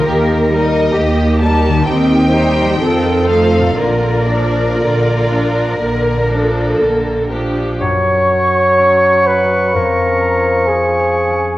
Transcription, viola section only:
X:1
M:4/4
L:1/8
Q:1/4=62
K:Bb
V:1 name="Viola section" clef=bass
[E,B,] G, [E,B,] G, [E,C] [G,E] [E,C] [F,A,] | [D,B,] [F,D] [D,B,] [F,D] [D,B,] [F,D] [D,B,] [F,D] | [K:F#] z8 |]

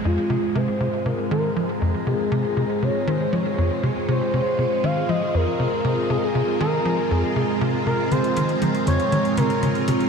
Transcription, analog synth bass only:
X:1
M:4/4
L:1/16
Q:1/4=119
K:Fm
V:1 name="Analog synth bass" clef=bass
F,, z C,2 C, z C,2 C,2 E,2 F, z F,, z | C,2 C, z C,2 C,2 E,2 F, z F,, z C,2 | C, z C,2 C,2 E,2 F, z F,, z C,2 C, z | C,2 C,2 E,2 F, z F,, z C,2 C, z C,2 |
C,2 E,2 F, z F,, z E,2 C, z C,2 C,2 |]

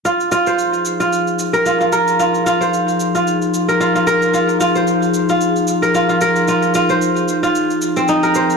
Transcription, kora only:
X:1
M:4/4
L:1/16
Q:"Swing 16ths" 1/4=112
K:Fm
V:1 name="Kora"
F z F c4 F z3 B F F B z | F z F c4 F z3 B F F B z | F z F c4 F z3 B F F B z | F z F c4 F z3 C E B c z |]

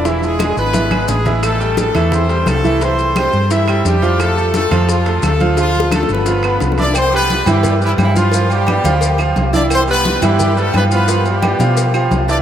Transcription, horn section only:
X:1
M:4/4
L:1/8
Q:1/4=174
K:C
V:1 name="Horn section"
[E,E] [^G,^G]2 [B,B]3 [G,G]2 | [A,A]2 [A,A]2 [Cc]2 [A,A]2 | [Cc]2 [Cc]2 [Ee]2 [G,G]2 | [A,A]2 [A,A]2 [F,F]2 [A,A]2 |
[F,F]2 [A,A] [B,B]4 [Dd] | [Cc] [B,B]2 [G,G] [G,G] [E,E] [E,E] [F,F]- | [F,F] [G,G]4 z2 [Dd] | [Cc] [B,B]2 [G,G] [G,G] [A,A] [B,B] [B,B]- |
[B,B] [G,G]4 z2 [Dd] |]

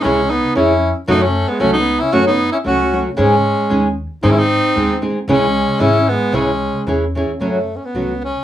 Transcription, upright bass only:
X:1
M:2/4
L:1/8
Q:1/4=114
K:C#m
V:1 name="Upright bass" clef=bass
C,,2 ^E,,2 | F,,2 C,,2 | F,,2 C,,2 | G,,2 D,,2 |
G,,2 D,,2 | C,,2 G,,,2 | C,,2 E,,2 | [K:F#m] F,,2 C,,2 |]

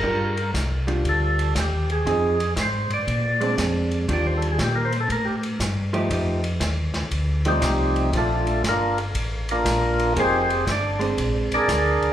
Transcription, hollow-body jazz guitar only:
X:1
M:4/4
L:1/8
Q:"Swing" 1/4=118
K:Gm
V:1 name="Hollow-body jazz guitar"
[G,DFB] z2 [G,DF]3 z2 | [F,CE_A] z4 [_A,CD]3 | [E,G,DF]3 z4 [F,A,EG] | [F,A,EG] z4 [F,A,EG]3 |
[F,A,D] z6 z | [F,B,E_A] z2 [_A,CD]3 z2 |]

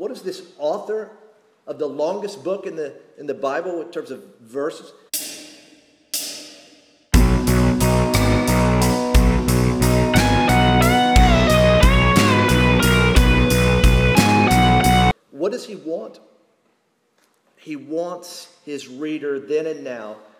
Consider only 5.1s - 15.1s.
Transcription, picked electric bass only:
X:1
M:6/8
L:1/8
Q:3/8=60
K:B
V:1 name="Picked electric bass" clef=bass
z6 | B,,, B,,, B,,, G,,, B,,,2 | B,,, B,,, B,,, G,,, B,,,2 | B,,, B,,, B,,, G,, B,,, B,,, |
B,,, B,,, B,,, G,, B,,, B,,, |]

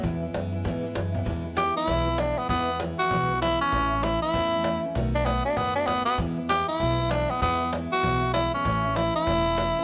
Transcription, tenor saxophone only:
X:1
M:4/4
L:1/8
Q:"Swing" 1/4=195
K:E
V:1 name="Tenor saxophone"
z8 | z2 =G E3 =D B, | B,2 z F3 E C- | C2 E E4 z |
z =D B, D B, D B, B, | z2 =G E3 =D B, | B,2 z F3 E C- | C2 E E4 z |]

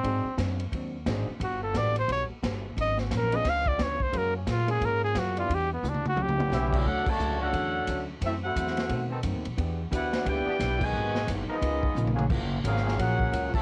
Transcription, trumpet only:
X:1
M:4/4
L:1/16
Q:"Swing" 1/4=176
K:F#phr
V:1 name="Trumpet"
=C4 z12 | F2 A2 d2 =c2 ^c2 z6 | ^d2 F2 ^A2 d2 ^e2 =d2 c2 =c2 | ^A2 C2 ^E2 ^G2 A2 G2 F2 E2 |
G2 B,2 D2 F2 G6- G z | z16 | z16 | z16 |
z16 | z16 |]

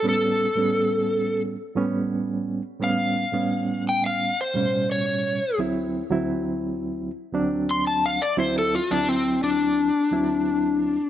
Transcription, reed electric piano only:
X:1
M:4/4
L:1/16
Q:1/4=86
K:Dmix
V:1 name="Reed electric piano" clef=bass
[A,,G,B,^C]2 z [A,,G,B,C]6 z [A,,G,B,C]4- [A,,G,B,C] z | [A,,G,B,^C]2 z [A,,G,B,C]6 z [A,,B,,G,C]4- [A,,B,,G,C] z | [D,,F,CE]2 z [D,,F,CE]6 z [D,,F,CD]4- [D,,F,CD] z | [D,,F,CE]2 z [D,,F,CE]6 z [D,,F,CE]4- [D,,F,CE] z |]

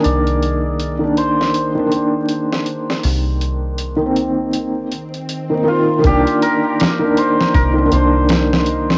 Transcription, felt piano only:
X:1
M:4/4
L:1/16
Q:"Swing 16ths" 1/4=80
K:Cm
V:1 name="Felt piano"
[E,B,D]4- [E,B,D] [E,B,D]4 [E,B,D] [E,B,D]6- | [E,B,D]4- [E,B,D] [E,B,C]4- [E,B,C] z3 [E,B,E] [E,B,F]2 | [E,B,D]4- [E,B,D] [E,B,D]4 [E,B,D] [E,B,D]6 |]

